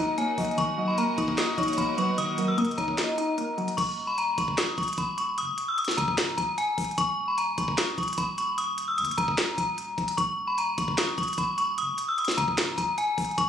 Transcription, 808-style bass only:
Already playing: D#1
0.38 D#1
0.58 D#1
1.18 D#1
1.28 D#1
1.58 D#1
1.78 D#1
2.58 D#2
2.68 D#1
2.78 D#1
2.88 D#1
3.78 D#1
4.38 D#1
4.58 C#1
4.68 D#1
4.78 D#1
4.98 D#1
5.38 F#1
5.48 D#1
5.98 C#1
6.38 D#1
6.78 D#1
6.98 D#1
7.58 D#1
7.98 D#1
8.18 D#1
8.98 D#2
9.08 D#1
9.18 D#1
9.58 D#1
9.98 D#1
10.18 D#1
10.78 D#1
10.98 C#1
11.08 D#1
11.18 D#1
11.38 D#1
11.78 F#1
11.88 D#1
12.38 C#1
12.78 D#1
13.18 D#1
13.38 D#1

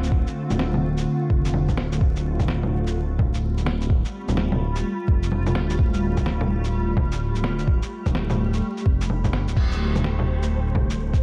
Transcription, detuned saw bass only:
Already playing: D1
0.50 D1
1.30 F1
1.77 D1
2.01 D1
4.28 D1
5.08 F1
5.55 D1
5.79 D1
8.06 D1
8.86 F1
9.33 G1
9.47 D1
9.56 D1

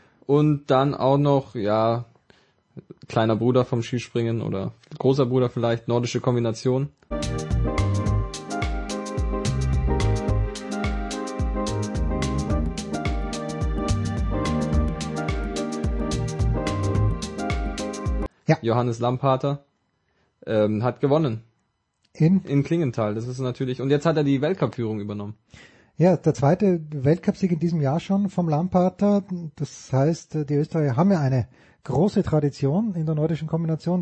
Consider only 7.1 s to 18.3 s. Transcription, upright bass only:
7.22 A#1
7.50 A#1
7.78 G2
8.06 G#1
9.45 C2
10.01 G#1
10.28 G#1
11.67 G#2
11.95 D#2
12.23 C2
12.38 D#2
12.50 D#2
13.89 G2
14.45 D#2
14.73 D#2
16.12 A#1
16.39 A#1
16.67 G2
16.95 G#1

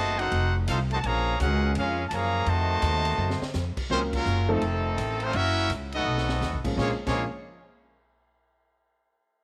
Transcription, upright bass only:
Already playing: F#1
0.32 F1
0.68 C2
1.04 A#1
1.40 C#2
1.76 F2
2.11 F#2
2.46 F2
2.82 D#2
3.18 F#2
3.41 muted upright bass stroke
3.54 F2
3.77 muted upright bass stroke
3.90 C#2
4.25 F#1
4.61 F1
4.97 A1
5.34 F#1
5.69 C#2
6.05 B1
6.40 D#2
6.53 B1
6.64 A1
6.77 A#1
7.06 A#1

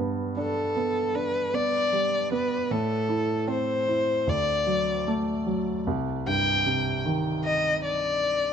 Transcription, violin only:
0.39 A4
1.15 B4
1.55 D5
2.33 B4
2.72 A4
3.50 C5
4.29 D5
6.28 G5
7.45 D#5
7.84 D5

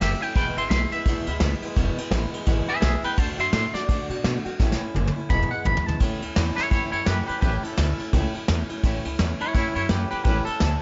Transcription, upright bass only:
0.00 F#1
0.21 muted upright bass stroke
0.35 E1
0.57 G#1
0.70 B1
0.92 muted upright bass stroke
1.05 C#2
1.27 D2
1.40 C#2
1.62 muted upright bass stroke
1.77 E1
1.97 muted upright bass stroke
2.11 A1
2.32 muted upright bass stroke
2.47 G#1
2.68 muted upright bass stroke
2.82 B1
3.03 muted upright bass stroke
3.18 D2
3.38 F#2
3.53 A2
3.74 muted upright bass stroke
4.10 B2
4.24 B2
4.45 muted upright bass stroke
4.60 A1
4.81 muted upright bass stroke
4.95 F#1
5.17 muted upright bass stroke
5.30 E1
5.65 G#1
5.86 muted upright bass stroke
6.00 A1
6.22 C#2
6.37 E2
6.58 muted upright bass stroke
6.72 F#2
6.93 F#2
7.07 F#2
7.29 muted upright bass stroke
7.43 A1
7.65 muted upright bass stroke
7.78 D2
8.00 muted upright bass stroke
8.13 C#2
8.35 muted upright bass stroke
8.49 E2
8.70 muted upright bass stroke
8.84 A1
9.05 C#2
9.19 E2
9.41 muted upright bass stroke
9.55 F#2
9.76 F#2
9.90 F#2
10.13 muted upright bass stroke
10.25 A1
10.47 muted upright bass stroke
10.61 D2

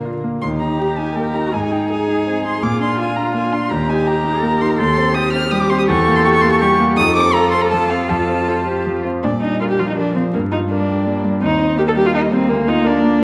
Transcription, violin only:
Already playing: A#4
0.42 C6
0.60 A#5
0.98 G#5
1.16 G5
1.33 A#5
1.53 G#5
1.71 G5
1.90 G#5
2.45 C6
2.63 D6
2.81 C6
2.99 G#5
3.16 A#5
3.34 G#5
3.52 C6
3.70 A#5
3.89 G#5
4.07 A#5
4.61 C6
4.69 A#5
4.78 C6
5.14 D#6
5.32 F6
5.51 D#6
5.61 D6
5.70 C6
5.79 D#6
5.88 C#6
6.16 C6
6.25 C#6
6.34 C#6
6.42 C6
6.52 C#6
6.60 C#6
6.97 D#6
7.15 D6
7.33 A#5
7.51 C6
7.62 A#5
7.70 A5
7.90 F5
8.09 A5
9.24 D5
9.43 D#5
9.60 F5
9.70 G5
9.79 F5
9.87 D#5
9.97 D5
10.15 C5
10.34 A#4
10.52 D#5
10.70 D5
11.42 D#5
11.78 G5
11.87 A5
11.97 G5
12.05 F5
12.14 D#5
12.31 C5
12.49 A#4
12.67 D#5
12.86 D5

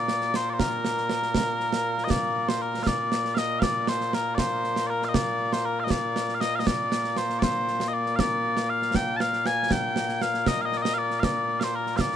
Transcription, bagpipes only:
Already playing: A#2 A#3 D5
0.36 C5
0.50 C5 D5
0.59 A#4
2.04 D#5
2.11 D5
2.49 C5
2.62 A#4
2.83 F5
2.87 D5
3.35 D#5 F5
3.59 D5 F5
3.89 C5
4.14 A#4
4.35 C5 D5
4.87 A#4 D5
5.05 F5
5.09 D#5
5.15 D5
5.53 C5
5.65 A#4
5.80 F5
5.84 D#5
5.91 D5
6.35 F5
6.41 D#5
6.55 D#5 F5
6.67 D5
7.17 C5
7.39 C5 D5
7.88 D#5
7.94 D5
8.16 F5
8.20 D5
8.70 F5
8.96 G5
9.17 F5 A5
9.46 G#5
9.72 G5
10.22 F5
10.48 D#5
10.61 D#5 F5
10.77 D5
10.82 D#5
10.94 F5
10.98 D5
11.20 F5
11.24 D5
11.60 C5 F5
11.75 A#4
11.97 F5
12.01 D5

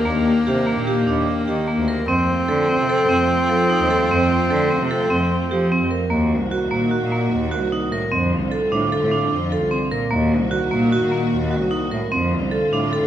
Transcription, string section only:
Already playing: D#3 D4 G4
2.10 F3 A3 F4
6.12 D#3 A#3 F#4
8.12 D3 C4 F4
10.11 D#3 A#3 F#4
12.13 D3 C4 F4

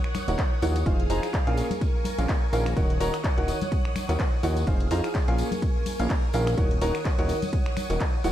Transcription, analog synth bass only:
0.28 D#1
0.62 D#2
0.86 F1
1.10 F1
1.47 A#1
2.19 A#1
2.53 A#1
2.77 D#1
3.00 D#1
3.38 D#1
4.09 D#2
4.43 D#2
4.67 F1
4.91 F2
5.28 A#1
6.00 A#1
6.34 A#1
6.58 D#1
6.81 D#1
7.19 D#1
7.90 D#1
8.24 D#1

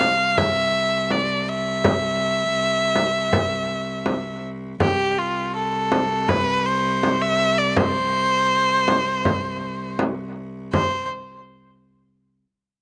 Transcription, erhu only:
Already playing: F5
0.38 E5
1.12 D5
1.48 E5
4.81 G4
5.19 F4
5.56 A4
6.29 B4
6.66 C5
7.22 E5
7.58 D5
7.77 C5
10.73 C5

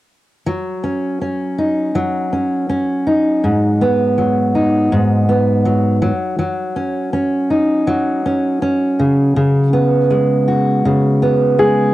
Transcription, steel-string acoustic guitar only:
0.46 F#3
0.84 C#4
1.21 C#4
1.58 D#4
1.95 F#3
2.33 C#4
2.69 C#4
3.07 D#4
3.44 G#2
3.81 B3
4.18 F#3
4.55 D#4
4.92 G#2
5.29 B3
5.65 F#3
6.02 F#3
6.39 F#3
6.76 C#4
7.13 C#4
7.50 D#4
7.87 F#3
8.26 C#4
8.62 C#4
8.99 C#3
9.36 C#3
9.73 B3
10.10 G#3
10.48 F#4
10.85 C#3
11.22 B3
11.58 G#3

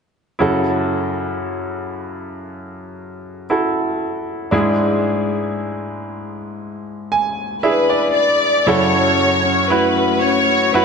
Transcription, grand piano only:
0.39 F#2 C#3 E4 F#4 A4
3.50 E4 F#4 A4
4.51 G#2 G#3 D4 E4 G#4
7.12 G#5
7.63 D4 E4 G#4 E5
7.90 D5
8.67 F#2 C#3 E4 F#4 A4
9.70 E4 F#4 B4
10.74 E4 F#4 B4

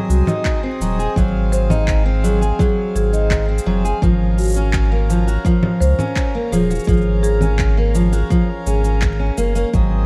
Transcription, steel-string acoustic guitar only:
Already playing: F#3
0.27 D#4
0.63 C4
0.81 F#3
0.99 G#4
1.17 F#3
1.70 D#4
2.06 C4
2.24 F#3
2.41 G#4
2.60 F#3
3.13 D#4
3.49 C4
3.66 F#3
3.85 G#4
4.03 F3
4.56 C#4
4.92 A#3
5.10 F3
5.27 F#4
5.45 F3
5.99 C#4
6.35 A#3
6.52 F3
6.70 F#4
6.88 F3
7.41 C#4
7.77 A#3
7.95 F3
8.12 F#4
8.30 F3
8.67 C#4
8.84 C#4
9.19 C#4
9.37 A#3
9.55 A#3
9.73 F#3

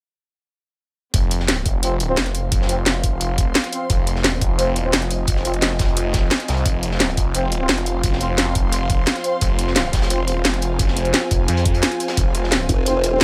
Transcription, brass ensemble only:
1.83 C4 F4 C5
2.09 C4 F4 C5
2.69 C4 F4 C5
3.72 C4 F4 C5
4.59 C4 F4 C5
4.85 C4 F4 C5
5.45 C4 F4 C5
7.35 C4 F4 C5
7.60 C4 F4 C5
8.21 C4 F4 C5
9.24 C4 F4 C5
10.10 C4 F4 C5
12.86 C4 F4 C5
13.12 C4 F4 C5

